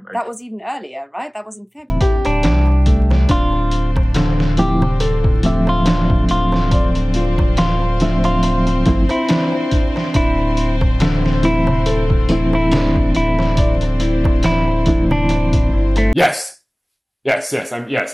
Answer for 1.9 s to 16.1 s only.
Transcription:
Already playing: D4 E4
2.00 G4, kick, closed hi-hat
2.25 D1 D4, closed hi-hat, darbuka tek
2.43 C2 D4, snare, closed hi-hat, darbuka tek
2.67 darbuka tek
2.86 A3, kick, closed hi-hat
3.11 snare, darbuka tek
3.29 D1 C4 D4 F4 C5, kick, closed hi-hat, darbuka tek
3.53 darbuka tek
3.71 closed hi-hat
3.96 kick, darbuka tek
4.14 D3, snare, closed hi-hat, darbuka tek
4.39 snare, darbuka tek
4.57 F3 A3 C4 E4 G4, closed hi-hat
4.81 darbuka tek, darbuka dum
5.00 A4, closed hi-hat, darbuka tek
5.24 kick, darbuka tek
5.43 F3 A3 C4 E5, closed hi-hat
5.67 F4, darbuka tek
5.85 D4, snare, closed hi-hat, darbuka tek
6.10 kick, darbuka tek
6.29 D1 F4, closed hi-hat
6.52 snare, darbuka tek
6.71 D5, kick, closed hi-hat, darbuka tek
6.95 closed hi-hat, darbuka tek
7.14 F4, closed hi-hat
7.38 kick, darbuka tek
7.57 F4, snare, closed hi-hat, darbuka tek
7.82 darbuka tek
8.00 F3 A3 C4 D4 E5, snare, closed hi-hat
8.24 F4, closed hi-hat, darbuka tek
8.43 closed hi-hat, darbuka tek
8.67 closed hi-hat, darbuka tek
8.86 G1 F3 A3 C4 E4, kick, closed hi-hat
9.09 E4, closed hi-hat, darbuka tek
9.29 D4, snare, closed hi-hat, darbuka tek
9.52 darbuka tek
9.71 D4, kick, closed hi-hat
9.96 snare, darbuka tek
10.14 D1 D4 E4, kick, closed hi-hat, darbuka tek
10.38 darbuka tek
10.57 closed hi-hat
10.81 kick, darbuka tek
11.00 D3, snare, closed hi-hat, darbuka tek
11.25 snare, darbuka tek
11.43 E3 A3 C4 E4, closed hi-hat
11.67 darbuka tek, darbuka dum
11.86 A4, closed hi-hat, darbuka tek
12.10 kick, darbuka tek
12.29 E3 A3 C4 E4, closed hi-hat
12.53 E4, darbuka tek
12.72 D4, snare, closed hi-hat, darbuka tek
12.96 kick, darbuka tek
13.15 D1 E4, closed hi-hat
13.39 snare, darbuka tek
13.57 D5, kick, closed hi-hat, darbuka tek
13.81 closed hi-hat, darbuka tek
14.00 E4, closed hi-hat
14.24 kick, darbuka tek
14.43 E4, snare, closed hi-hat, darbuka tek
14.68 darbuka tek
14.86 E3 A3 C4 D4 E4, kick, closed hi-hat
15.10 D4, darbuka tek, darbuka dum
15.29 closed hi-hat, darbuka tek
15.53 kick, closed hi-hat, darbuka tek
15.72 G1 E4
15.96 A3, closed hi-hat, darbuka tek

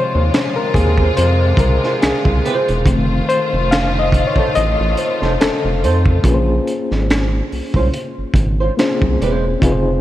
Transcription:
Already playing: C3 D#3 F3 G#3 F4 C5 C#5
0.15 D#2
0.34 finger snap, snare, closed hi-hat
0.56 A#4
0.74 D#2 G#4, kick, closed hi-hat
0.97 C4 F4 G#4 C5, kick
1.17 F2 C5, closed hi-hat
1.57 C2 A#4, kick, closed hi-hat
1.84 C4 F4 G#4 C5, snare
2.02 C2 G#4, finger snap, muted nylon-string guitar stroke, snare, closed hi-hat
2.25 C2, kick
2.45 C4 F4 G#4 C5, closed hi-hat
2.68 E1, closed hi-hat
2.86 F1 D#3 A3 C4 F4, kick, closed hi-hat
3.29 C5, closed hi-hat
3.53 F1
3.71 F5, finger snap, snare, closed hi-hat
3.99 D#5
4.12 kick, closed hi-hat
4.27 C#5
4.36 C4 D#4 A4 C5, kick
4.55 A1 D#5, closed hi-hat
4.80 A1
4.97 C5, closed hi-hat
5.22 F1 C4 D#4 A4 C5, snare
5.41 F1 A4, finger snap, muted nylon-string guitar stroke, snare, closed hi-hat
5.65 F1
5.83 F2 C4 D#4 A4 C5, closed hi-hat
6.06 kick
6.22 A#1 A#3 C#4 F4 G#4, kick, closed hi-hat
6.28 B4
6.34 C5
6.67 closed hi-hat
6.91 G#1, snare
7.10 finger snap, snare, closed hi-hat
7.52 C2, open hi-hat
7.74 C2 G#3 C#4 F4 C5, kick
7.94 closed hi-hat
8.18 G#1
8.34 G#1, kick, closed hi-hat
8.60 G#3 C#4 F4 C5
8.77 A#3 C4 F4 G#4 C5, finger snap, muted nylon-string guitar stroke, snare, closed hi-hat
8.84 C#4
9.02 C2, kick
9.21 E1 G#3 C#4 F4 C5, closed hi-hat
9.60 F1 C4 D#4 F4 G#4, kick, closed hi-hat
9.65 B4
9.72 C5

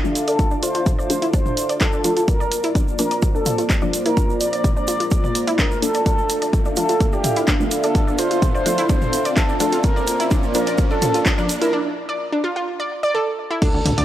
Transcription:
Already playing: D4 F4 A4 D5 E5 F5 A5, riser
0.04 F3 A3 D4, shaker
0.15 closed hi-hat, shaker
0.28 A4 D5, closed hi-hat, shaker
0.39 kick, closed hi-hat, shaker
0.51 D4, shaker
0.63 F4 C5, closed hi-hat, shaker
0.74 F4, closed hi-hat, shaker
0.86 kick, closed hi-hat, mid tom, shaker
0.98 C5 D5, shaker
1.10 F3 A3 D4, closed hi-hat, shaker
1.22 E4, closed hi-hat, shaker
1.33 D4 C5, kick, closed hi-hat, shaker
1.46 mid tom, shaker
1.57 closed hi-hat, shaker
1.69 D5, closed hi-hat, shaker
1.80 A4, kick, clap, closed hi-hat, shaker
1.93 D4, shaker
2.04 F3 A3 D4 F4 A4, closed hi-hat, shaker
2.17 F4, closed hi-hat, shaker
2.28 A#3 F4 A#4 C5 D5, kick, closed hi-hat, shaker
2.40 D5, shaker
2.52 closed hi-hat, shaker
2.63 E4, closed hi-hat, shaker
2.75 D4, kick, closed hi-hat, shaker
2.88 shaker
2.99 F3 A#3 D4 A#4, closed hi-hat, shaker
3.11 D5, closed hi-hat, shaker
3.22 kick, closed hi-hat, shaker
3.35 D4 A4, shaker
3.46 F4 A#5, closed hi-hat, mid tom, shaker
3.58 F4, closed hi-hat, shaker
3.70 kick, clap, closed hi-hat, shaker
3.82 F3 A#3 D4 D5, shaker
3.93 closed hi-hat, shaker
4.06 E4 A#4, closed hi-hat, shaker
4.17 D4, kick, closed hi-hat, shaker
4.30 shaker
4.41 D5, closed hi-hat, shaker
4.53 D5, closed hi-hat, shaker
4.64 kick, closed hi-hat, mid tom, shaker
4.76 D4 D5, shaker
4.88 F4, closed hi-hat, shaker
5.00 F4, closed hi-hat, shaker
5.11 D5, kick, closed hi-hat, shaker
5.24 D5, mid tom, shaker
5.35 closed hi-hat, shaker
5.47 E4, closed hi-hat, shaker
5.59 D4 A#4, kick, clap, closed hi-hat, shaker
5.71 shaker
5.82 F3 A#3 D4 A4, closed hi-hat, shaker
5.94 D5, closed hi-hat, shaker
6.06 D4 F4 A4 E5 F5, kick, closed hi-hat, shaker
6.18 shaker
6.29 closed hi-hat, shaker
6.42 D5, closed hi-hat, shaker
6.53 kick, closed hi-hat, shaker
6.65 D4, shaker
6.76 F3 A3 D4 F4 A4, closed hi-hat, shaker
6.89 F4, closed hi-hat, shaker
7.00 kick, closed hi-hat, shaker
7.13 G4 D5, shaker
7.24 closed hi-hat, mid tom, shaker
7.36 E4, closed hi-hat, shaker
7.47 D4, kick, clap, closed hi-hat, shaker
7.60 F3 A3 D4, shaker
7.64 A5
7.71 closed hi-hat, shaker
7.83 A4 D5, closed hi-hat, shaker
7.95 kick, closed hi-hat, shaker
8.07 D4, shaker
8.18 F4 C5, closed hi-hat, shaker
8.31 F4, closed hi-hat, shaker
8.42 kick, closed hi-hat, mid tom, shaker
8.55 C5 D5, shaker
8.66 F3 A3 D4, closed hi-hat, shaker
8.78 E4, closed hi-hat, shaker
8.89 D4 C5, kick, closed hi-hat, shaker
9.01 mid tom, shaker
9.13 closed hi-hat, shaker
9.25 D5, closed hi-hat, shaker
9.37 A4, kick, clap, closed hi-hat, shaker
9.49 D4, shaker
9.60 F3 A3 D4 F4 A4, closed hi-hat, shaker
9.72 F4, closed hi-hat, shaker
9.83 A#3 F4 A#4 C5 D5, kick, closed hi-hat, shaker
9.96 D5, shaker
10.07 closed hi-hat, shaker
10.20 E4, closed hi-hat, shaker
10.31 D4, kick, closed hi-hat, shaker
10.43 shaker
10.54 F3 A#3 D4 A#4, closed hi-hat, shaker
10.67 D5, closed hi-hat, shaker
10.78 A#5, kick, closed hi-hat, shaker
10.90 D4 A4, shaker
11.02 F4, closed hi-hat, mid tom, shaker
11.14 F4, closed hi-hat, shaker
11.26 kick, clap, closed hi-hat, shaker
11.38 F3 A#3 D4 D5, shaker
11.49 closed hi-hat, shaker
11.61 E4 A#4, closed hi-hat, shaker
11.73 D4
12.09 D5
12.32 D4
12.44 F4
12.56 F4
12.80 D5
13.03 D5
13.15 A4
13.51 E4
13.62 D4 A4 E5 F5, kick, closed hi-hat, crash, impact
13.74 D2
13.83 D2 D5, closed hi-hat, mid tom
13.98 D2 D5, closed hi-hat

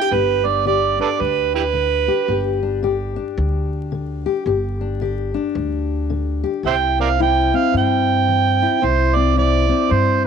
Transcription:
Already playing: B3 D4 G5
0.01 G4
0.11 G1 G2 G4 B4
0.45 D4 D5
0.65 D3 G4 D5
0.99 D4 A4 B4 D5
1.19 D2 G2 B4
1.55 E4 G4 B4
1.73 D3
2.08 G4
2.28 G1 G2 G4
2.63 D4
2.83 D3 G4
3.16 D4
3.37 D2 G2
3.92 D3
4.26 G4
4.46 G1 G2 G4
4.81 D4
5.01 D3 G4
5.34 D4
5.55 D2 G2
6.10 D3
6.43 G4
6.63 C2 C3 E4 C5 E5 G5
6.99 C4 A#4 D5 F5
7.19 E3 E4 G5
7.54 C4 F5
7.73 G2 G5
8.28 E3
8.62 E4
8.82 C2 C3 E4 C5
9.15 C4 D5
9.36 E3 E4 D5
9.69 C4
9.89 G2 C5

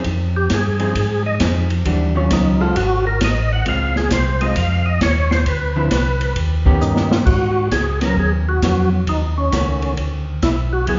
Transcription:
0.04 F2, kick, ride
0.36 G4
0.50 G2 G#4, kick, snare, hi-hat pedal, ride
0.80 F3 C4 D#4 G#4, ride
0.95 G#2, kick, ride
1.26 D#5
1.40 F2 F3 C4 D#4 G#4, kick, snare, hi-hat pedal, ride
1.70 ride
1.85 D#2 E3 G3 D4 F#4, kick, ride
2.15 D#3 F#3 C#4 F4
2.31 C#2 D#4, kick, snare, hi-hat pedal, ride
2.60 G#3 C4 F4 F#4 A4
2.76 G#1 F#4, kick, ride
3.07 A#4
3.21 A1 D#5, kick, snare, hi-hat pedal, ride
3.53 F#5
3.66 C#2 G#3 C4 F4 F5, kick, ride
3.96 G#4, snare
4.11 C2 C5, kick, snare, hi-hat pedal, ride
4.41 G#3 C4 F4 D#5, ride
4.56 F2 F5, kick, ride
4.86 D#5
5.01 D#2 C#5, kick, snare, hi-hat pedal, ride
5.31 C5, snare
5.46 D2 B4, kick, ride
5.76 D3 F3 C4 E4
5.91 C2, kick, snare, hi-hat pedal, ride
6.21 ride
6.36 D#2, kick, ride
6.65 D#3 B3 C#4 G4, kick
6.81 G2 D#4, hi-hat pedal
6.96 snare
7.11 F4, snare
7.26 G#2 F#4, kick, crash
7.71 C#2 G#4, kick, snare, hi-hat pedal, ride
8.01 F#3 B3 C#4 A#4, snare, ride
8.17 D#2 G#4, kick
8.49 F#4
8.62 F2 F#3 B3 C#4, kick, snare, hi-hat pedal, ride
9.07 D#2 D#4, kick, ride
9.38 C#4
9.52 C#2 D#3 A3 C#4 F#4, kick, snare, hi-hat pedal, ride
9.82 ride
9.97 D2, kick, ride
10.42 B1 E4, kick, snare, hi-hat pedal, ride
10.73 F#4
10.87 C#2 F#3 B3 E4 G#4, kick, ride

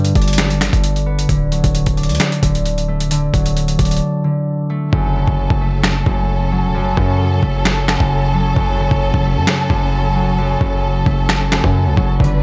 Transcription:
Already playing: G2 D3 G3 B3 D4
0.05 closed hi-hat
0.15 G1 D4, kick, closed hi-hat
0.22 closed hi-hat
0.28 closed hi-hat
0.33 closed hi-hat
0.38 finger snap, snare, closed hi-hat
0.50 closed hi-hat
0.61 D3, finger snap, snare, closed hi-hat
0.73 G1, kick, closed hi-hat
0.84 closed hi-hat
0.96 closed hi-hat
1.06 B3
1.19 closed hi-hat
1.29 D1 D3, kick, closed hi-hat
1.52 F#3, closed hi-hat
1.64 D1, kick, closed hi-hat
1.75 closed hi-hat
1.86 D1, kick, closed hi-hat
1.97 D4, closed hi-hat
2.03 closed hi-hat
2.09 D2, closed hi-hat
2.15 closed hi-hat
2.20 finger snap, snare, closed hi-hat
2.32 closed hi-hat
2.43 D1 D3, kick, closed hi-hat
2.55 closed hi-hat
2.65 closed hi-hat
2.78 closed hi-hat
2.88 A3
3.00 closed hi-hat
3.11 D3, closed hi-hat
3.34 D1 F#3, kick, closed hi-hat
3.46 closed hi-hat
3.57 closed hi-hat
3.68 closed hi-hat
3.79 D1 D4, kick, closed hi-hat, open hi-hat
3.85 closed hi-hat
3.91 closed hi-hat
3.96 closed hi-hat
4.24 D3
4.70 A3
4.93 F#1 F#2 F#3 C#4 A4, kick
5.16 C#3
5.28 F#1, kick
5.50 F#1, kick
5.61 A3
5.84 finger snap, snare
6.06 F#1 F#2, kick
6.52 F#3
6.64 E1
6.74 F#2
6.81 F#1
6.97 F#2 C#3, kick
7.43 F#1 A3, kick
7.65 finger snap, snare
7.88 F#2, finger snap, snare
8.00 F#1, kick
8.33 F#3
8.56 F#1 F#2, kick
8.79 C#3
8.91 F#1, kick
9.14 F#1, kick
9.25 A3
9.37 F#2
9.47 finger snap, snare
9.70 F#1 F#2, kick
10.15 F#3
10.38 F#2
10.61 F#1 C#3, kick
11.06 F#1 A3, kick
11.29 finger snap, snare
11.52 F#2, finger snap, snare
11.64 F#2, kick
11.87 C#2
11.97 F#1 F#3, kick
12.20 G1 D3 G3 D4 B4, kick
12.24 closed hi-hat

